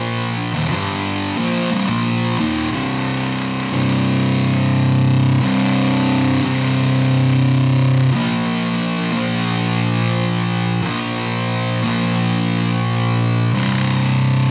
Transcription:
Already playing: A#2 F3 A#3
0.54 D#2 A#2
0.69 G2 D3 G3
1.37 A#2 F3 A#3
1.71 C2 G2
1.88 A#2 F3 A#3
2.39 D#2 A#2 D#3
2.71 C2 G2 C3
3.72 C2 G2 C3
5.41 C2 G2
5.45 C3
6.42 C2 G2 C3
8.12 A#2 F3 A#3
9.13 A#2 F3 A#3
10.82 A#2 F3
10.87 A#3
11.83 F3 A#3
11.88 A#2
13.53 C2 G2 C3

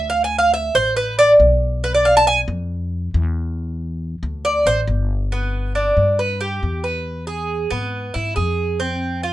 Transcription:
Already playing: D2
0.10 F5
0.24 G#5
0.39 F5
0.54 E5
0.75 A1 C5
0.96 B4
1.19 D5
1.40 B1
1.84 B4
1.94 D5
2.05 F5
2.17 A5
2.27 G#5
2.48 F2
3.14 E2
4.23 D2
4.45 D5
4.66 A1 C5
4.87 G1
5.32 B3
5.75 D4
5.97 G2
6.19 B4
6.41 G4
6.63 E2
6.84 B4
7.27 G#4
7.71 G#2 B3
8.14 G#2 E4
8.36 F2 G#4
8.80 C4
9.23 F4

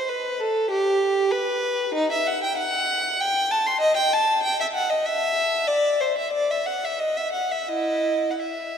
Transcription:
0.09 B4
0.40 A4
0.71 G4
1.31 B4
1.95 D#4
2.12 E5
2.27 F#5
2.44 G5
2.58 F#5
3.20 G5
3.51 A5
3.66 C6
3.81 D#5
3.97 G5
4.13 A5
4.43 G5
4.60 E5
4.74 F#5
4.90 D#5
5.05 E5
5.67 D5
6.00 C5
6.18 E5
6.33 D5
6.51 E5
6.66 F#5
6.85 E5
7.00 D#5
7.17 E5
7.33 F#5
7.52 E5
7.68 E4 D#5
8.30 F#5
8.40 E5

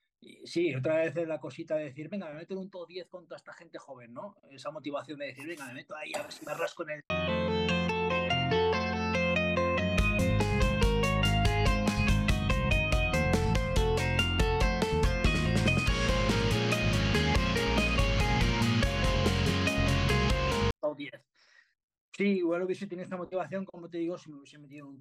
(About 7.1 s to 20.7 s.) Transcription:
Already playing: D#3 D#5
7.10 F2 F#4
7.28 A3 C5
7.48 A4
7.69 F3 C5
7.89 F#4 A4
8.10 D#4 C5
8.30 C3 F5
8.51 F2 F#4 A4
8.73 A3 C5
8.93 A4
9.14 F3 C5
9.36 D#5
9.56 F2 C5
9.77 F#2 D#5
9.98 G#1 G#2 F4 D#5, kick, closed hi-hat
10.19 F2 C4 C5, closed hi-hat
10.29 G#1
10.40 G#4, snare, closed hi-hat
10.50 C2
10.60 D#3 C5, kick, closed hi-hat
10.71 G#1
10.81 G#1 F#4 A#4, kick, closed hi-hat
11.03 D#4 C#5, closed hi-hat
11.23 G#2 F5, snare, closed hi-hat
11.45 G#2 F4 G#4, kick, closed hi-hat
11.65 C4 C5, kick, closed hi-hat
11.86 G#4, snare, closed hi-hat
11.97 F#1
12.07 G#1 D#3 C5, kick, closed hi-hat
12.28 F#1 F#4 D#5, kick, snare, closed hi-hat
12.50 C2 D#4 C5, kick, closed hi-hat
12.71 F#1 G#2 D#5, kick, closed hi-hat
12.92 F1 F2 F#4 D#5, kick, closed hi-hat
13.13 D#2 A3 C5, closed hi-hat
13.24 F1
13.33 A4, snare, closed hi-hat
13.44 A1
13.55 F3 C5, kick, snare, closed hi-hat
13.66 F1
13.76 F1 F#4 A4, kick, closed hi-hat
13.97 D#4 C5, snare, closed hi-hat
14.19 C3 F5, snare, closed hi-hat
14.39 F2 F#4 A4, kick, closed hi-hat
14.60 A3 C5, kick, closed hi-hat
14.82 A4, snare, closed hi-hat
14.92 D#2
15.03 F1 F3 C5, kick, closed hi-hat
15.24 D#2 F#4 D#5, kick, snare
15.34 snare
15.45 A1 D#4 C5
15.55 snare
15.66 F1 C3 D#5, snare
15.77 snare
15.86 A#1 A#2 F3 G#3 A#3 C#4 G#4 C#5, kick, crash
16.07 F3 G#3 A#3 C#4 C5, kick, snare, closed hi-hat
16.19 G#1
16.28 A#2 F3 A#3 C#4 A#4, snare, closed hi-hat
16.49 A#2 F3 A#3 C#4 G#4, closed hi-hat
16.71 A#2 F3 G#3 A#3 C#4 D#5, closed hi-hat
16.82 G#1
16.92 F2 F3 A#3 C#4 C#5, closed hi-hat
17.14 D#2 A#2 F3 A#3 C#4 G#4, snare, closed hi-hat
17.34 F2 A#2 F3 G#3 A#3 C#4 G#4 C5, kick, closed hi-hat
17.55 F3 G#3 A#3 C#4 A#4, closed hi-hat
17.66 A#1
17.76 A#2 F3 A#3 C#4 D#5, snare, closed hi-hat
17.97 G#1 F3 A#3 C#4 G#4 C#5, kick, closed hi-hat
18.18 A#2 C3 F3 A#3 C#4 G#4, kick, closed hi-hat
18.30 A#1
18.39 A#2 F3 A#3 C#4 A#4, kick, closed hi-hat
18.60 G#2 A#2 F3 A#3 C#4 G#4, closed hi-hat
18.81 F#1 F#2 C#3 F#3 G#3 A#3 C#4 C#5, kick, closed hi-hat
18.86 F4
19.03 F#3 G#3 A#3 C#4 C5, kick, closed hi-hat
19.14 F1
19.25 C#3 F#3 A#3 C#4 A#4, snare, closed hi-hat
19.44 F#2 F#3 A#3 C#4 G#4, snare, closed hi-hat
19.49 F4
19.65 F#2 C#3 F#3 G#3 A#3 C#4 D#5, closed hi-hat
19.77 F1
19.86 C#3 F#3 A#3 C#4 C#5, closed hi-hat
20.08 C2 C#3 F#3 A#3 C#4 F4 G#4, snare, closed hi-hat
20.28 C#2 F#2 C#3 F#3 G#3 A#3 C#4 F4 C5, kick, closed hi-hat
20.49 F#3 G#3 A#3 C#4 A#4, snare, closed hi-hat
20.61 F#1

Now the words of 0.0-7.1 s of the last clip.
Sí, otra vez es la cosita de decir, venga, me meto en un top 10 con toda esta gente joven, ¿no? Esa motivación de decir, venga, me meto ahí a ver si me rasco en el